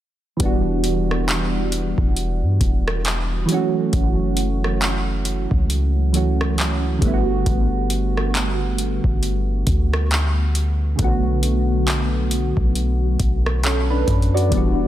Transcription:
0.37 1.94 E1 loud
0.37 3.43 E3 medium
0.37 3.44 G3 medium
0.37 kick loud
0.37 closed hi-hat medium
0.41 3.45 B3 medium
0.41 3.46 D4 medium
0.45 3.48 F#4 medium
0.84 closed hi-hat medium
1.11 cross-stick medium
1.29 clap loud
1.29 closed hi-hat medium
1.72 closed hi-hat medium
1.98 2.44 E1 loud
1.98 kick medium
2.17 closed hi-hat medium
2.42 2.60 G2 medium
2.61 3.45 E1 loud
2.61 kick medium
2.61 closed hi-hat medium
2.88 cross-stick loud
3.05 clap loud
3.05 closed hi-hat medium
3.45 6.08 E3 medium
3.45 6.09 F#3 medium
3.45 closed hi-hat medium
3.50 3.57 G#3 medium
3.50 6.11 C#4 medium
3.54 6.13 A3 medium
3.54 6.12 F#4 medium
3.93 5.47 F#1 loud
3.93 kick loud
3.93 closed hi-hat medium
4.37 closed hi-hat medium
4.64 cross-stick medium
4.82 clap loud
4.82 closed hi-hat medium
5.25 closed hi-hat medium
5.51 6.98 C#2 loud
5.51 kick medium
5.70 closed hi-hat medium
6.13 7.01 E3 medium
6.13 7.02 F#3 medium
6.13 7.02 A3 medium
6.13 7.03 C#4 medium
6.13 closed hi-hat medium
6.17 7.03 F#4 medium
6.41 cross-stick medium
6.58 clap loud
6.58 closed hi-hat medium
6.99 7.44 G1 loud
6.99 10.49 D3 medium
6.99 10.50 G3 medium
6.99 kick loud
6.99 closed hi-hat medium
7.03 10.51 A3 medium
7.03 10.52 B3 medium
7.07 7.12 E4 medium
7.14 10.57 F#4 medium
7.46 9.00 G1 loud
7.46 kick loud
7.46 closed hi-hat medium
7.90 closed hi-hat medium
8.17 cross-stick medium
8.35 clap loud
8.35 closed hi-hat medium
8.78 closed hi-hat medium
9.04 9.64 G1 loud
9.04 kick medium
9.23 closed hi-hat medium
9.67 10.95 D2 loud
9.67 kick medium
9.67 closed hi-hat medium
9.94 cross-stick loud
10.11 clap loud
10.11 closed hi-hat medium
10.55 closed hi-hat medium
10.96 12.53 B1 loud
10.96 11.05 C#3 medium
10.96 14.47 F#3 medium
10.96 kick loud
10.96 closed hi-hat medium
11.00 14.50 D3 medium
11.00 14.48 A3 medium
11.00 14.49 B3 medium
11.04 13.62 F#4 medium
11.43 closed hi-hat medium
11.88 clap loud
11.88 closed hi-hat medium
12.31 closed hi-hat medium
12.57 13.17 B1 loud
12.57 kick medium
12.75 closed hi-hat medium
13.20 14.04 B1 loud
13.20 kick medium
13.20 closed hi-hat medium
13.46 cross-stick medium
13.63 13.89 C#4 medium
13.63 13.88 A4 medium
13.63 clap loud
13.63 closed hi-hat medium
13.90 14.32 D4 medium
13.90 14.32 B4 medium
14.07 14.50 F#2 loud
14.07 kick loud
14.07 closed hi-hat medium
14.22 closed hi-hat soft
14.34 14.56 F#4 medium
14.34 14.76 D5 medium
14.34 closed hi-hat soft
14.49 14.87 E1 loud
14.49 14.87 E3 medium
14.49 14.87 G3 medium
14.49 kick loud
14.49 closed hi-hat medium
14.53 14.87 B3 medium
14.53 14.87 D4 medium
14.57 14.87 F#4 medium

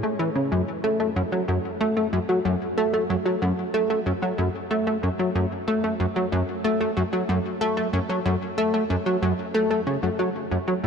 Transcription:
0.03 0.13 A3 medium
0.19 0.29 E3 loud
0.35 0.51 C#3 medium
0.52 0.62 F#2 loud
0.84 0.99 A3 medium
1.00 1.10 A3 medium
1.16 1.22 F#2 medium
1.32 1.42 F#3 medium
1.48 1.58 F#2 loud
1.81 1.96 A3 loud
1.97 2.07 A3 medium
2.13 2.19 F#2 loud
2.29 2.39 F#3 medium
2.45 2.55 F#2 loud
2.77 2.93 A3 loud
2.94 3.04 A3 medium
3.10 3.16 F#2 medium
3.26 3.36 F#3 medium
3.42 3.52 F#2 medium
3.74 3.89 A3 loud
3.90 4.00 A3 medium
4.06 4.12 F#2 medium
4.22 4.33 F#3 medium
4.38 4.49 F#2 loud
4.71 4.86 A3 medium
4.87 4.97 A3 medium
5.03 5.09 F#2 loud
5.19 5.29 F#3 medium
5.35 5.45 F#2 loud
5.68 5.83 A3 loud
5.84 5.94 A3 medium
6.00 6.06 F#2 medium
6.16 6.26 F#3 medium
6.32 6.42 F#2 loud
6.64 6.80 A3 loud
6.80 6.91 A3 medium
6.97 7.03 F#2 loud
7.13 7.23 F#3 medium
7.29 7.39 F#2 medium
7.61 7.76 A3 loud
7.77 7.87 A3 medium
7.93 7.99 F#2 loud
8.09 8.20 F#3 medium
8.25 8.36 F#2 loud
8.58 8.73 A3 loud
8.74 8.84 A3 medium
8.90 8.96 F#2 loud
9.06 9.16 F#3 medium
9.22 9.33 F#2 loud
9.54 9.70 A3 loud
9.71 9.81 A3 medium
9.87 9.97 C#3 medium
10.03 10.09 F#2 medium
10.19 10.29 F#3 medium
10.51 10.58 F#2 medium
10.68 10.74 F#3 medium

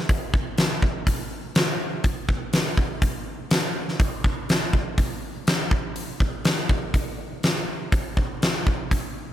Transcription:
0.09 kick loud
0.09 open hi-hat soft
0.34 kick medium
0.58 snare medium
0.58 open hi-hat soft
0.82 kick medium
1.07 kick medium
1.07 open hi-hat medium
1.55 snare loud
1.55 open hi-hat medium
2.04 kick medium
2.04 open hi-hat medium
2.29 kick medium
2.53 snare medium
2.53 open hi-hat soft
2.77 kick medium
3.02 kick medium
3.02 open hi-hat soft
3.51 snare loud
3.51 open hi-hat soft
3.88 snare soft
4.00 kick loud
4.00 open hi-hat soft
4.24 kick medium
4.49 snare medium
4.49 open hi-hat soft
4.73 kick medium
4.98 kick medium
4.98 open hi-hat medium
5.47 snare loud
5.47 open hi-hat medium
5.71 kick medium
5.96 open hi-hat medium
6.20 kick medium
6.45 snare loud
6.45 open hi-hat soft
6.69 kick medium
6.94 kick medium
6.94 open hi-hat soft
7.43 snare medium
7.43 open hi-hat soft
7.92 kick loud
7.92 open hi-hat soft
8.17 kick medium
8.42 snare loud
8.42 open hi-hat soft
8.67 kick medium
8.91 kick medium
8.91 open hi-hat medium

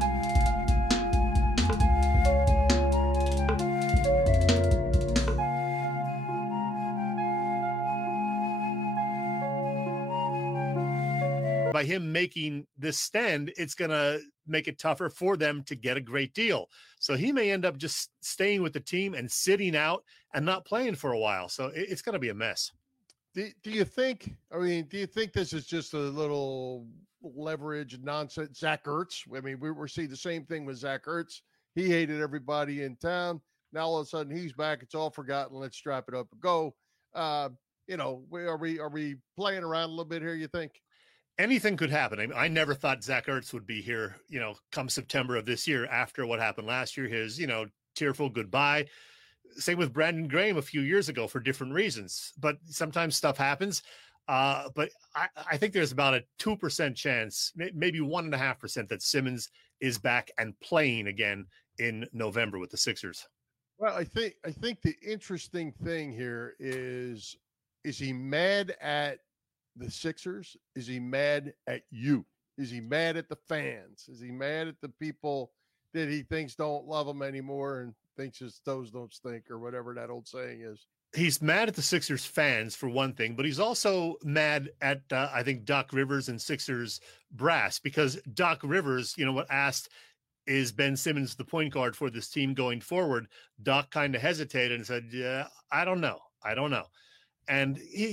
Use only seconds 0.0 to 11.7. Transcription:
0.00 0.19 C2 loud
0.00 1.77 C3 medium
0.00 3.55 G#3 medium
0.00 0.89 F4 loud
0.00 1.76 F4 medium
0.00 0.44 F5 medium
0.00 0.64 F5 loud
0.00 1.79 G#5 loud
0.00 closed hi-hat medium
0.23 closed hi-hat medium
0.29 closed hi-hat medium
0.35 0.67 F1 loud
0.35 kick loud
0.35 closed hi-hat medium
0.41 closed hi-hat medium
0.46 1.80 F5 loud
0.46 closed hi-hat medium
0.68 1.11 F1 loud
0.68 1.76 G#5 medium
0.68 kick loud
0.68 closed hi-hat medium
0.90 1.80 F4 medium
0.90 snare loud
0.90 closed hi-hat medium
1.13 1.34 F1 loud
1.13 kick medium
1.13 closed hi-hat medium
1.35 1.59 F1 loud
1.35 kick medium
1.35 closed hi-hat medium
1.58 1.71 F2 loud
1.58 snare loud
1.58 closed hi-hat soft
1.58 open hi-hat medium
1.65 closed hi-hat medium
1.70 1.80 F1 loud
1.70 cross-stick loud
1.70 closed hi-hat medium
1.80 2.13 C#2 loud
1.80 3.57 C#3 medium
1.80 3.57 F4 medium
1.80 2.43 F5 loud
1.80 3.59 G#5 loud
1.80 kick loud
1.80 closed hi-hat medium
2.03 closed hi-hat medium
2.14 2.46 C#2 loud
2.14 kick loud
2.25 3.59 C#5 medium
2.25 closed hi-hat medium
2.47 3.55 C#2 loud
2.47 2.89 G#5 medium
2.47 kick medium
2.47 closed hi-hat medium
2.69 3.58 F4 loud
2.69 snare loud
2.69 closed hi-hat medium
2.92 3.13 A#5 medium
2.92 closed hi-hat medium
3.14 3.36 G#5 medium
3.14 closed hi-hat soft
3.20 closed hi-hat soft
3.26 closed hi-hat medium
3.32 closed hi-hat medium
3.37 3.58 G5 medium
3.37 closed hi-hat medium
3.49 cross-stick loud
3.59 5.37 C#3 medium
3.59 5.37 A#3 medium
3.59 5.37 F4 medium
3.59 5.38 F4 loud
3.59 4.22 F5 loud
3.59 closed hi-hat medium
3.82 closed hi-hat medium
3.89 closed hi-hat medium
3.93 4.17 A#1 loud
3.93 kick loud
3.93 closed hi-hat medium
4.04 5.39 C#5 medium
4.04 closed hi-hat medium
4.16 4.26 G#1 loud
4.26 4.69 F2 loud
4.26 4.90 E5 medium
4.26 kick medium
4.26 closed hi-hat soft
4.34 closed hi-hat medium
4.41 closed hi-hat medium
4.49 5.38 A#4 loud
4.49 snare loud
4.49 closed hi-hat medium
4.56 closed hi-hat medium
4.64 closed hi-hat medium
4.71 4.93 A#1 loud
4.71 kick medium
4.71 closed hi-hat medium
4.94 5.37 A#1 loud
4.94 kick medium
4.94 closed hi-hat medium
5.01 closed hi-hat medium
5.08 closed hi-hat soft
5.16 snare loud
5.16 open hi-hat medium
5.28 cross-stick loud
5.38 8.93 C3 medium
5.38 10.72 G#3 medium
5.38 10.72 F4 medium
5.38 6.01 F5 loud
5.38 7.16 G#5 loud
5.83 7.61 F5 medium
6.05 6.48 G#5 medium
6.28 8.06 F4 medium
6.50 6.72 A#5 medium
6.73 6.94 G#5 medium
6.95 7.16 G5 medium
7.17 7.81 F5 loud
7.17 8.95 G#5 loud
7.62 8.97 F5 medium
7.85 8.93 G#5 medium
8.07 8.96 F4 medium
8.97 11.72 C#3 medium
8.97 9.60 F5 loud
8.97 10.76 G#5 loud
9.41 10.76 C#5 medium
9.64 10.06 G#5 medium
9.86 10.75 F4 loud
10.09 10.30 A#5 medium
10.31 10.52 G#5 medium
10.53 10.75 G5 medium
10.76 11.72 A#3 medium
10.76 11.72 F4 medium
10.76 11.72 F4 loud
10.76 11.39 F5 loud
11.21 11.72 C#5 medium
11.43 11.72 E5 medium
11.65 11.72 A#4 loud

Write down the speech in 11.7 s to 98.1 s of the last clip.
by him making this stand, it's going to make it tougher for them to get a great deal. So he may end up just staying with the team and sitting out and not playing for a while. So it's going to be a mess. Do, do you think? I mean, do you think this is just a little leverage nonsense? Zach Ertz. I mean, we we're seeing the same thing with Zach Ertz. He hated everybody in town. Now all of a sudden he's back. It's all forgotten. Let's strap it up and go. Uh, you know, are we are we playing around a little bit here? You think? Anything could happen. I, mean, I never thought Zach Ertz would be here, you know, come September of this year after what happened last year. His, you know, tearful goodbye. Same with Brandon Graham a few years ago for different reasons. But sometimes stuff happens. Uh, but I, I, think there's about a 2% chance, maybe 1.5% that Simmons is back and playing again in November with the Sixers. Well, I think I think the interesting thing here is is he mad at the Sixers? Is he mad at you? Is he mad at the fans? Is he mad at the people that he thinks don't love him anymore and thinks his toes don't stink or whatever that old saying is? he's mad at the Sixers fans for one thing, but he's also mad at uh, I think Doc Rivers and Sixers brass because Doc Rivers, you know, what asked is Ben Simmons the point guard for this team going forward? Doc kind of hesitated and said, "Yeah, I don't know, I don't know," and he,